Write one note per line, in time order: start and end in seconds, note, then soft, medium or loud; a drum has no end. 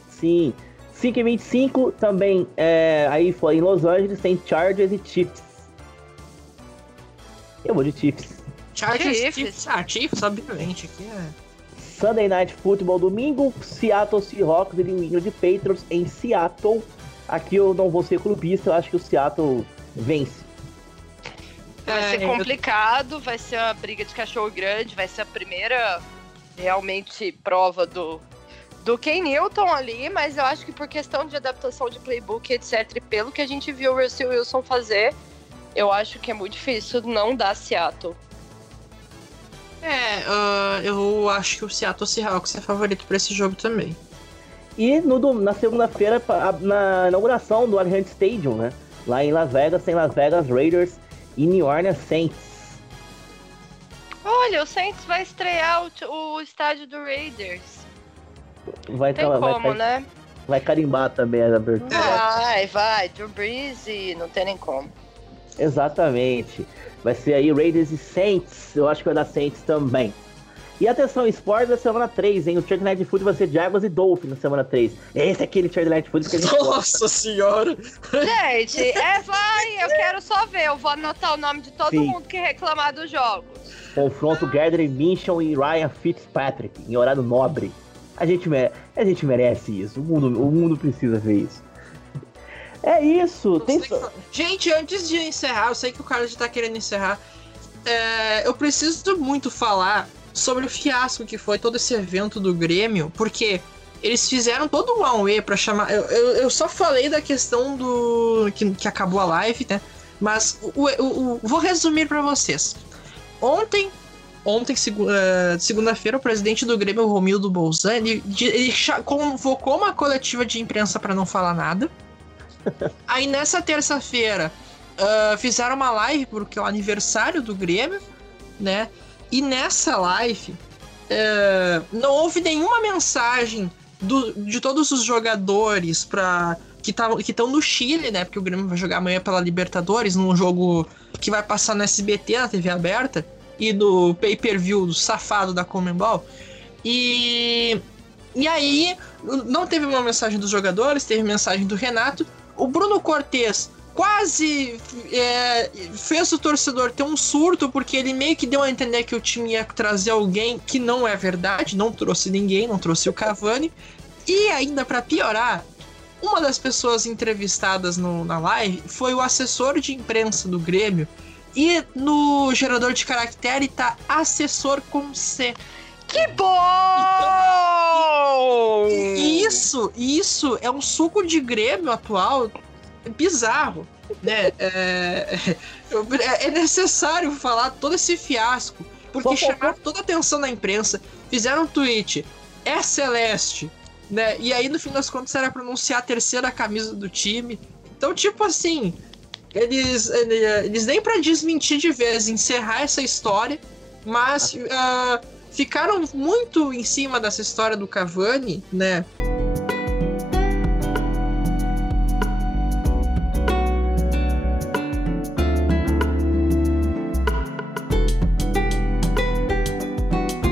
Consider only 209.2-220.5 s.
209.20 209.33 E1 medium
209.20 212.82 E3 medium
209.20 209.97 G3 medium
209.20 212.82 G3 medium
209.20 215.03 B3 medium
209.20 209.98 D4 medium
209.20 212.82 D4 medium
209.20 209.98 E4 medium
209.20 209.66 B4 loud
209.20 209.99 B4 medium
209.20 209.99 F#5 medium
209.20 215.03 F#5 medium
209.24 cabasa soft
209.38 209.52 E1 medium
209.55 low conga medium
209.55 cabasa medium
209.69 210.29 B4 medium
209.69 cross-stick medium
209.69 cabasa medium
209.87 kick loud
209.87 cabasa soft
210.00 210.17 G3 medium
210.00 210.17 D4 medium
210.00 210.17 E4 medium
210.00 210.17 F#4 medium
210.00 210.18 B4 medium
210.00 low conga medium
210.19 cabasa medium
210.32 210.76 E1 medium
210.32 210.77 G3 medium
210.32 210.78 D4 medium
210.32 210.78 E4 medium
210.32 212.18 G4 medium
210.32 210.78 B4 medium
210.32 210.78 F#5 medium
210.32 kick loud
210.32 low conga medium
210.32 cabasa medium
210.51 cabasa soft
210.64 kick loud
210.64 cross-stick soft
210.64 low conga medium
210.80 211.86 E1 medium
210.80 212.81 G3 medium
210.80 212.81 D4 medium
210.80 212.82 E4 medium
210.80 212.83 B4 loud
210.80 212.82 F#5 medium
210.80 low conga medium
210.80 cabasa medium
210.96 cross-stick medium
210.96 cabasa medium
211.14 cabasa soft
211.45 low conga medium
211.45 cabasa medium
211.59 cabasa medium
211.77 cabasa soft
211.91 212.49 E1 loud
211.91 kick loud
212.08 cabasa medium
212.22 cross-stick medium
212.22 cabasa medium
212.40 cabasa soft
212.54 212.79 G1 loud
212.72 cabasa medium
212.84 213.29 B1 medium
212.84 215.04 D3 medium
212.84 213.01 A3 medium
212.84 215.04 A3 medium
212.84 213.01 C#4 medium
212.84 213.01 D4 medium
212.84 213.01 F#4 medium
212.84 213.02 B4 loud
212.84 215.04 C#5 medium
212.84 kick loud
212.84 low conga medium
212.84 cabasa medium
213.03 cabasa soft
213.16 kick loud
213.16 low conga medium
213.32 214.38 B1 medium
213.32 215.02 A3 medium
213.32 215.03 D4 medium
213.32 215.03 F#4 medium
213.32 215.04 B4 medium
213.32 215.02 C#5 medium
213.32 low conga medium
213.32 cabasa medium
213.48 214.08 F#4 medium
213.48 cross-stick loud
213.48 cabasa medium
213.66 cabasa soft
213.97 low conga medium
213.97 cabasa medium
214.12 214.75 D4 loud
214.12 cabasa medium
214.29 cabasa soft
214.43 214.57 B1 medium
214.61 low conga medium
214.61 cabasa medium
214.74 215.38 D4 medium
214.74 cross-stick loud
214.74 cabasa medium
214.93 kick medium
214.93 cabasa soft
215.05 217.88 D3 medium
215.05 215.22 F3 medium
215.05 217.88 F3 medium
215.05 217.88 A3 medium
215.05 215.22 C4 medium
215.05 217.88 C4 medium
215.05 215.22 D4 medium
215.05 215.23 E4 medium
215.05 215.23 A4 medium
215.05 217.88 E5 medium
215.05 low conga medium
215.24 cabasa medium
215.37 215.81 D2 medium
215.37 215.82 F3 loud
215.37 215.83 C4 medium
215.37 215.83 D4 medium
215.37 215.70 F4 loud
215.37 215.83 A4 loud
215.37 215.83 E5 medium
215.37 low conga medium
215.37 cabasa medium
215.56 cabasa soft
215.69 217.56 E4 medium
215.69 cross-stick soft
215.69 high conga medium
215.69 low conga medium
215.85 216.91 D2 medium
215.85 216.92 F3 loud
215.85 216.93 C4 medium
215.85 216.93 D4 medium
215.85 216.93 E4 medium
215.85 216.94 A4 loud
215.85 low conga medium
215.85 cabasa medium
216.01 cross-stick loud
216.01 cabasa medium
216.19 cabasa soft
216.33 high conga medium
216.50 low conga medium
216.50 cabasa medium
216.65 cabasa medium
216.82 high conga soft
216.82 cabasa soft
216.95 217.11 F3 medium
216.95 217.11 C4 medium
216.95 217.12 D4 medium
216.95 217.12 E4 medium
216.95 217.12 A4 medium
217.14 217.29 C2 medium
217.14 cabasa medium
217.27 217.41 A1 medium
217.27 cross-stick loud
217.27 cabasa medium
217.46 cabasa soft
217.59 cross-stick medium
217.77 cross-stick medium
217.77 cabasa medium
217.90 218.34 E1 loud
217.90 220.41 E3 medium
217.90 218.06 G3 medium
217.90 220.41 B3 medium
217.90 218.06 D4 medium
217.90 220.41 D4 medium
217.90 218.07 E4 medium
217.90 218.07 F#4 medium
217.90 218.55 A4 loud
217.90 218.07 B4 loud
217.90 220.41 F#5 medium
217.90 kick loud
217.90 high bongo medium
217.90 low conga medium
217.90 cabasa medium
218.08 open hi-hat soft
218.08 cabasa soft
218.22 kick loud
218.22 high bongo medium
218.22 low conga medium
218.38 219.44 E1 medium
218.38 220.08 G3 medium
218.38 220.08 D4 medium
218.38 220.08 E4 medium
218.38 220.09 B4 medium
218.38 220.09 F#5 medium
218.38 open hi-hat medium
218.38 low conga medium
218.38 cabasa medium
218.54 219.18 G4 medium
218.54 cabasa medium
218.71 open hi-hat soft
218.71 high bongo soft
218.71 cabasa soft
219.03 open hi-hat medium
219.03 high bongo medium
219.03 low conga medium
219.03 cabasa medium
219.17 219.49 B4 loud
219.17 cross-stick medium
219.17 cabasa medium
219.35 cabasa soft
219.49 219.63 E1 medium
219.49 220.12 G4 loud
219.49 kick medium
219.49 high bongo medium
219.66 open hi-hat medium
219.66 low conga medium
219.66 cabasa medium
219.80 high bongo medium
219.80 cabasa medium
219.98 kick loud
219.98 cabasa soft
220.11 220.27 G3 medium
220.11 220.27 D4 medium
220.11 220.28 E4 medium
220.11 220.28 F#4 medium
220.11 220.44 F#4 medium
220.11 220.28 B4 medium
220.11 low conga medium
220.29 open hi-hat medium
220.29 high bongo soft
220.29 cabasa medium
220.42 220.52 G1 loud
220.42 220.52 D3 medium
220.42 220.52 F3 loud
220.42 220.52 A3 medium
220.42 220.52 A#3 medium
220.42 220.52 D4 medium
220.42 220.52 F4 medium
220.42 220.52 F4 loud
220.42 220.52 G4 loud
220.42 kick loud
220.42 low conga medium
220.42 cabasa medium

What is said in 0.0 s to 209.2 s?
Sim. 5 e 25 também. É, aí foi em Los Angeles, tem Chargers e Chiefs. Eu vou de Chiefs. Chargers, Chiefs. Chiefs. Ah, Chiefs, obviamente. Aqui é. Sunday Night Football domingo, Seattle Seahawks e New England Patriots em Seattle. Aqui eu não vou ser clubista, eu acho que o Seattle vence. Vai É, ser eu- complicado, vai ser uma briga de cachorro grande, vai ser a primeira realmente prova do, do Ken Newton ali, mas eu acho que por questão de adaptação de playbook, etc., e pelo que a gente viu o Russell Wilson fazer, eu acho que é muito difícil não dar Seattle. É, ah, eu acho que o Seattle Seahawks é favorito pra esse jogo também. E no, na segunda-feira, a- na inauguração do Allegiant Stadium, né? Lá em Las Vegas, tem Las Vegas Raiders e New Orleans Saints. Olha, o Saints vai estrear o, o estádio do Raiders. Vai, Tem vai, como, vai, né? vai carimbar também a abertura. Vai, vai. Drew Brees e não tem nem como. Exatamente. Vai ser aí Raiders e Saints. Eu acho que vai dar Saints também. E atenção, esporte da semana 3, hein? O Thursday Night Football vai ser Jaguars e Dolphins na semana 3. Esse é aquele Thursday Night Football que a gente gosta. Nossa senhora! Gente, é, vai, eu quero só ver. Eu vou anotar o nome de todo Sim. mundo que reclamar dos jogos. Confronto Gardner Minshew e Ryan Fitzpatrick em horário nobre. A gente, mere- a gente merece isso. O mundo, o mundo precisa ver isso. É isso. Tem só- Gente, antes de encerrar, eu sei que o cara já tá querendo encerrar. é, eu preciso muito falar sobre o fiasco que foi todo esse evento do Grêmio, porque eles fizeram todo um one pra chamar. Eu, eu, eu só falei da questão do. que, que acabou a live, né? Mas o, o- o- vou resumir pra vocês. Ontem. Ontem, segu- eh, segunda-feira, o presidente do Grêmio, Romildo Bolzan, ele, ele convocou uma coletiva de imprensa pra não falar nada. Aí nessa terça-feira ah, fizeram uma live porque é o aniversário do Grêmio, né? E nessa live eh, não houve nenhuma mensagem do- de todos os jogadores para que estão no Chile, né? Porque o Grêmio vai jogar amanhã pela Libertadores, num jogo que vai passar no SBT, na TV aberta, e do pay-per-view do safado da Comembol. E, e aí, não teve uma mensagem dos jogadores, teve mensagem do Renato. O Bruno Cortez quase é, fez o torcedor ter um surto, porque ele meio que deu a entender que o time ia trazer alguém que não é verdade, não trouxe ninguém, não trouxe o Cavani. E ainda para piorar, uma das pessoas entrevistadas no- na live foi o assessor de imprensa do Grêmio. E no gerador de caractere tá assessor com C. Que bom! E isso, isso é um suco de Grêmio atual bizarro, né? É, é- é necessário falar todo esse fiasco, porque chamaram toda a atenção da imprensa, fizeram um tweet, é Celeste, né? E aí no fim das contas era pronunciar a terceira camisa do time. Então, tipo assim, eles, eles nem pra desmentir de vez, encerrar essa história, mas ah, ficaram muito em cima dessa história do Cavani, né?